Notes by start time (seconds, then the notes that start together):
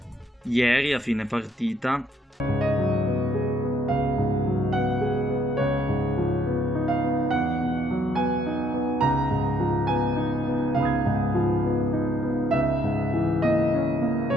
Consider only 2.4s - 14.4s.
Already playing: C#2 C#5
2.48 G#2
2.61 D#5
2.78 F#3
3.07 B3
3.35 G#4
3.62 B3
3.88 C#2 F5
4.18 G#2
4.46 F#3
4.72 B3 F#5
5.01 G#4
5.30 B3
5.57 C#2 C#5
5.89 G#2
6.18 F3
6.47 B3
6.75 D#4
6.88 F5
7.04 B3
7.31 E2 F#5
7.60 B2
7.90 F#3
8.15 B3 G#5
8.46 D#4
8.74 B3
9.01 C#2 A#5
9.30 G#2
9.60 F3
9.87 B3 G#5
10.16 D#4
10.46 B3
10.75 C#2 F5
10.79 B5 D#6
10.85 G#6
11.06 G#2
11.35 F3
11.64 B3
11.93 D#4
12.22 B3
12.51 C#2 E5
12.84 G#2
13.14 E3
13.42 A#3 D#5
13.74 C#4
14.02 A#3
14.30 C#2 C#5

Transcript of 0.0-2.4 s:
ieri a fine partita